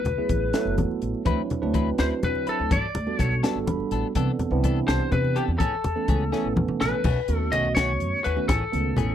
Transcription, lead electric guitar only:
Already playing: B4
2.00 C5
2.24 B4
2.49 A4
2.72 D5
3.19 C#5
4.88 C5
5.12 B4
5.36 G4
5.58 A4
6.81 B4
7.36 A4
7.52 D#5
7.75 C#5
8.24 B4
8.48 A4

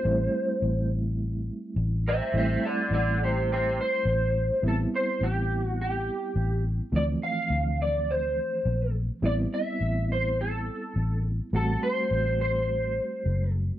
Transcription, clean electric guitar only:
Already playing: C5
2.08 C5 E5
2.37 C5 E5
2.65 A4 D5
2.93 A4 D5
3.23 G4 C5
3.52 G4 C5
3.81 C5
4.68 A4
4.96 C5
5.23 G4
5.65 F#4
5.81 G4
6.96 D5
7.23 F5
7.82 D5
8.11 C5
9.26 D5
9.54 E5
10.12 C5
10.41 A4
11.56 A4
11.83 C5
12.41 C5

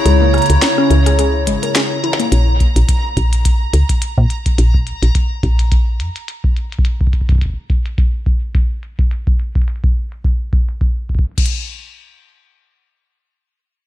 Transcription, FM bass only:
0.06 C#2
0.50 C#2
0.91 C#2
1.47 G#1
2.32 A#1
2.76 A#1
3.17 A#1
3.73 C#2
4.18 A#2
4.58 A#1
5.03 A#1
5.43 A#1
6.00 F2

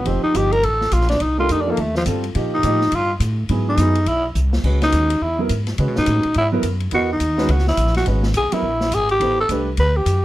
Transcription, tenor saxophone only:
0.07 C4
0.24 D#4
0.36 G4
0.52 A#4
0.64 A4
0.93 F4
1.09 D4
1.22 D#4
1.40 F4
1.52 D#4
1.61 D4
1.71 A#3
1.80 A3
1.97 F3
2.54 D#4
2.95 F4
3.69 D#4
4.08 E4
4.84 D#4
5.23 E4
5.98 D#4
6.38 E4
6.94 F#4
7.12 D#4
7.51 F#4
7.68 E4
7.97 F#4
8.37 G#4
8.53 E4
8.94 G#4
9.11 G4
9.40 A4
9.80 B4
9.97 G4

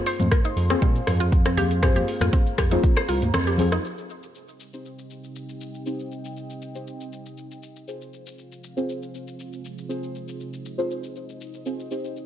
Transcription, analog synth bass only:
0.20 F2
0.56 F2
0.82 A#2
1.07 F2
2.21 F2
2.58 F2
3.09 C2
3.22 D#2
3.34 F2

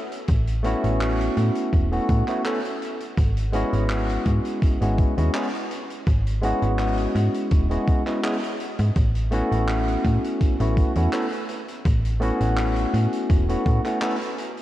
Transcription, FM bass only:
0.28 A1
0.84 A1
1.37 A2
1.73 E1
2.09 A2
3.18 G#1
3.73 G#1
4.26 G#2
4.62 G#1
4.82 G#1
5.18 D#2
6.07 G#1
6.62 G#1
7.15 G#2
7.51 D#1
8.79 G#2
8.96 A1
9.52 A1
10.05 A2
10.41 A1
10.60 A1
10.96 E2
11.85 A1
12.41 A1
12.94 A2
13.30 E1
13.66 A2

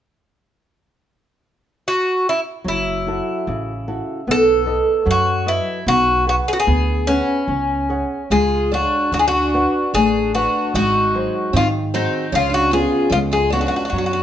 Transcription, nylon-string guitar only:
2.64 F#3
3.07 E4 F#4 A4
3.47 C#3
3.88 E4 F#4 A4
4.28 B3
4.66 A4 B4 D#5
5.06 F#3
5.46 A4 B4 D#5
5.87 B3
6.26 G#4 B4 F#5
6.67 B3
7.08 G#4 B4 F#5
7.49 C#4
7.89 G#4 C#5 F#5
8.31 G#3
8.72 G#4 C#5 F5
9.14 D4
9.54 B4 D5 F#5
9.96 A3
10.35 B4 D5 F#5
10.76 G#3
11.14 F#3 G#4 C5
11.55 D#3
11.94 F#4 G#4 C5
12.33 C#3
12.73 B3 C#4 F4
13.14 G#3
13.52 B3 C#4 F4
13.94 F#3

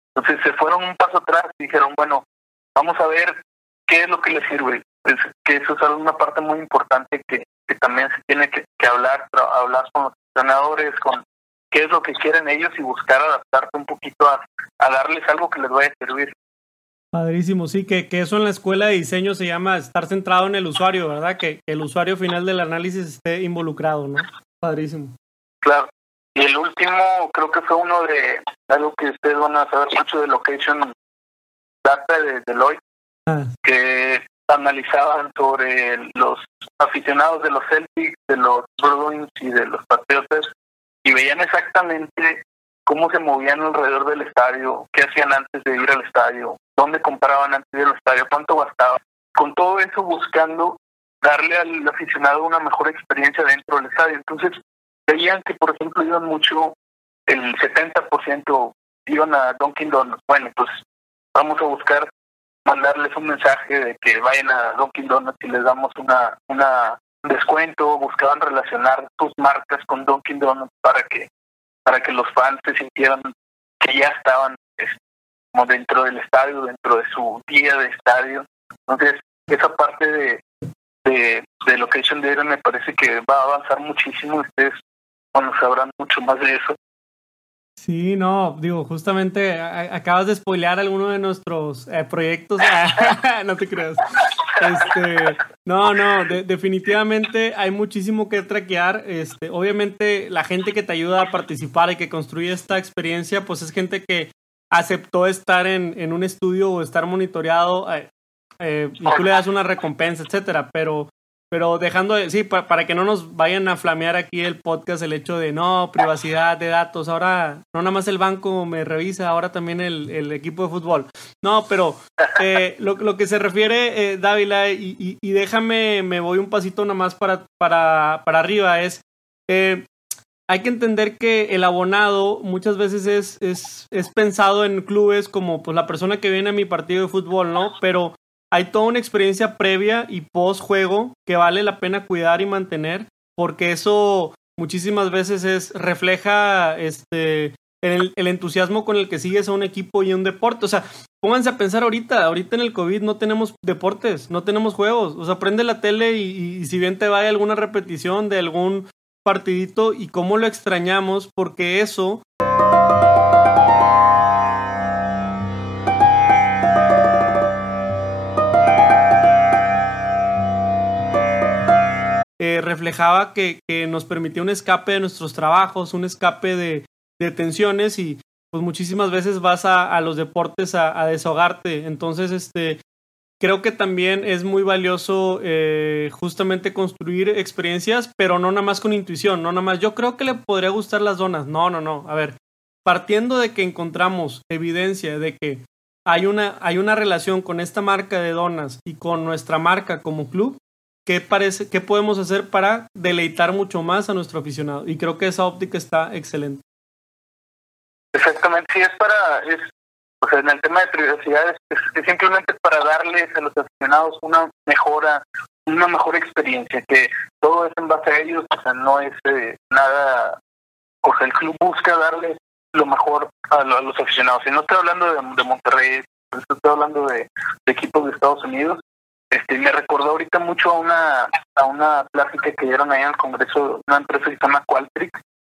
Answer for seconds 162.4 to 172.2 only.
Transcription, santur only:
Already playing: D5
162.40 C5
162.59 D#5
162.72 F5
162.89 D#5
163.02 F5
163.16 G5
163.33 F5
163.45 G5
163.56 G#5
163.68 A#5
163.80 C6
165.87 G5
166.00 G#5
166.29 G5
166.63 F5
166.76 D#5
166.90 D5
166.97 D5
167.04 D5
167.13 D5
167.21 D5
167.28 D5
167.35 D5
167.42 D5
168.37 D#5
168.54 F5
168.67 G5
168.78 G#5
168.90 G5
169.11 G5
169.23 F5
169.52 G5
171.14 D5
171.42 D#5
171.68 F5

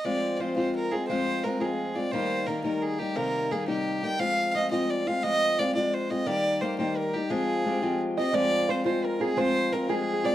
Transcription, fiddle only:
0.05 D5
0.36 D5
0.41 C5
0.56 C5
0.76 A#4
0.91 G#4
1.08 C5
1.44 A#4
1.61 G#4
1.95 D5
2.11 C5
2.47 A#4
2.64 A#4
2.82 G#4
2.99 G4
3.16 A#4
3.51 G#4
3.68 G4
4.04 G5
4.20 F5
4.51 D#5 F5
4.71 D#5
4.90 D5
5.07 F5
5.23 D#5
5.59 D5
5.75 D5
5.94 C5
6.11 D#5
6.27 D5
6.61 C5
6.78 C5
6.97 A#4
7.14 G4
7.30 G#4
8.18 D#5
8.34 D5
8.71 C5
8.86 C5
9.05 A#4
9.21 G#4
9.39 C5
9.73 A#4
9.90 G#4
10.25 D5

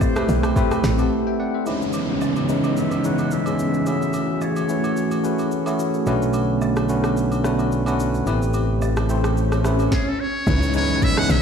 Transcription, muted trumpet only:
2.78 E5
3.06 F#5
3.33 E5
3.88 E5
4.43 C#5
9.93 G#4
10.08 A4
10.20 C#5
10.76 C#5
11.03 E5
11.19 F#5
11.31 E5

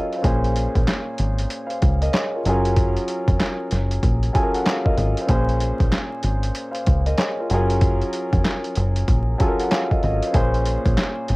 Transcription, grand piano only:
Already playing: F#3 C#4 F4 G#4 A4 A#4 C#5 D#5 F5 F#5 G#5
0.16 C5 F5
0.22 A#2 A#3 C#4 G#4 C5
1.67 C5 F5
2.01 A#4 D#5
2.13 G#4 C#5
2.35 F4 A#4
2.46 F#3 C#4 F4 G#4 A#4
4.33 F#3 C#4 F4 G#4 A4 G#5
4.43 A#4
4.54 F#5
4.66 G#4 C#5 F5
4.85 A#4 D#5 F5
4.99 D#5
5.21 C5 F5
5.27 A#2 A#3 C#4 G#4 C5
6.72 C5 F5
7.06 A#4 D#5
7.18 G#4 C#5
7.40 F4 A#4
7.51 F#3 C#4 F4 G#4 A#4
9.38 F#3 C#4 F4 G#4 A4 G#5
9.48 A#4
9.60 F#5
9.71 G#4 C#5 F5
9.90 A#4 D#5 F5
10.04 D#5
10.26 C5 F5
10.33 A#2 A#3 C#4 G#4 C5

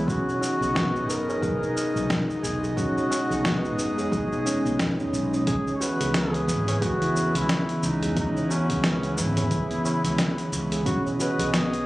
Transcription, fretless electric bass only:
0.08 B1
0.61 B1
1.09 F#1
1.42 B1
1.95 B1
2.43 B1
2.77 B1
3.30 B1
3.78 F#1
4.12 B1
4.65 B1
5.13 B1
5.47 C#2
6.00 C#2
6.47 G#1
6.82 C#2
7.35 C#2
7.83 C#2
8.17 C#2
8.70 C#2
9.17 G#1
9.51 C#2
10.04 C#2
10.52 C#2
10.86 B1
11.39 B1

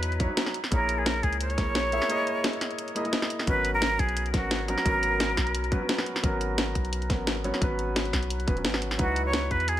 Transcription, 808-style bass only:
Already playing: E2
0.72 A#1
1.23 C#2
1.67 A#1
3.47 G#1
3.99 B1
4.43 G#1
4.86 G#1
5.37 B1
6.24 G#1
6.75 B1
7.19 G#1
7.62 G#1
8.13 B1
8.48 D#1
8.65 G#1
8.99 C#2
9.51 E2

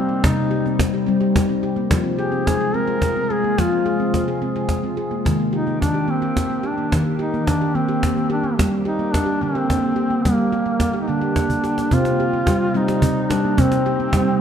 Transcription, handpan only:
Already playing: G3
0.09 A#3
0.25 C3
0.37 C4
0.51 G4
0.66 C4
0.94 G4
1.06 G3 C4
1.21 G4
1.49 C4
1.63 G4
1.76 A#3
1.91 F3
2.04 C4
2.19 G#4
2.32 C4
2.61 G#4
2.74 C4
2.88 G#4
3.16 C4
3.30 G#4
3.44 A#3
3.58 F3
3.72 C4
3.86 G#4
4.00 C4
4.28 G#4
4.42 C4
4.56 G#4
4.84 C4
4.97 G#4
5.11 A#3
5.25 D#3
5.40 A#3
5.53 G4
5.67 A#3
5.94 G4
6.08 A#3
6.22 G4
6.50 A#3
6.63 G4
6.78 A#3
6.93 D#3
7.05 A#3
7.19 G4
7.34 A#3
7.61 G4
7.75 A#3
7.89 G4
8.16 A#3
8.30 G4
8.44 A#3
8.59 G3
8.72 C4
8.85 G4
8.99 A#3
9.26 G4
9.41 D3 A#3
9.55 G4
9.82 A#3
9.96 G4
10.10 A#3
10.26 G3
10.38 C4
10.53 G4
10.66 A#3
10.93 G4
11.08 D3 A#3
11.21 G4
11.50 A#3
11.64 G4
11.78 A#3
11.92 C3 C4
12.20 G4
12.33 C4
12.47 G3 G4
12.74 G3 C4
12.88 G4
13.02 C4
13.30 G3 G4
13.45 A#3
13.57 C3 C4
13.86 G4
14.00 C4
14.13 G3 G4

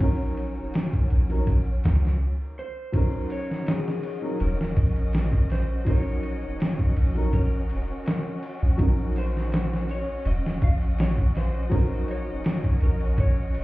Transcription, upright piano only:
0.00 F#3 C#4 D#4 A#4
1.29 F#3 C#4 D#4 A#4
2.92 F#3 C#4 D#4
2.97 A#4
4.22 F#3 C#4 D#4 A#4
5.85 F#3 C#4 D#4
5.89 A#4
7.15 F#3 C#4 D#4 A#4
8.78 F#3 C#4 D#4
8.83 A#4
11.70 F#3 C#4 D#4
11.75 A#4

